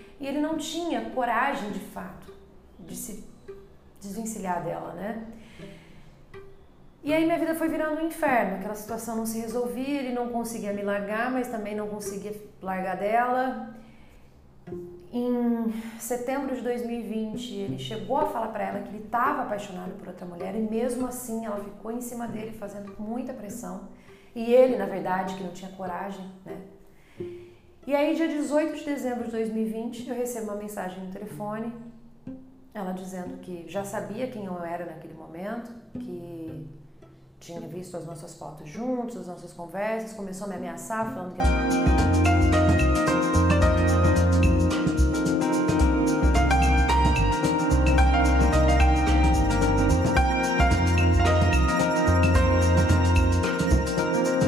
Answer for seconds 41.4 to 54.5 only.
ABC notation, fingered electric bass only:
X:1
M:4/4
L:1/8
Q:"Swing 16ths" 1/4=110
K:Fdor
V:1 name="Fingered electric bass" clef=bass
z2 F,,3 C,, z F,,- | F,,2 F,,2 z C,, z2 | z2 C,,3 G,,, z C,,- | C,,2 C,,2 C,, G,,,2 F,, |
z2 F,,3 C,, z F,,- | F,,2 F,,2 z C,, z2 |]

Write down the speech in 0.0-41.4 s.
E ele não tinha coragem de fato de se desvencilhar dela, né? E aí minha vida foi virando um inferno, aquela situação não se resolvia, ele não conseguia me largar, mas também não conseguia largar dela. Em setembro de 2020, ele chegou a falar para ela que ele estava apaixonado por outra mulher e mesmo assim ela ficou em cima dele fazendo muita pressão. E ele, na verdade, que não tinha coragem, né? E aí, dia 18 de dezembro de 2020, eu recebo uma mensagem no telefone, ela dizendo que já sabia quem eu era naquele momento, que tinha visto as nossas fotos juntos, as nossas conversas, começou a me ameaçar, falando que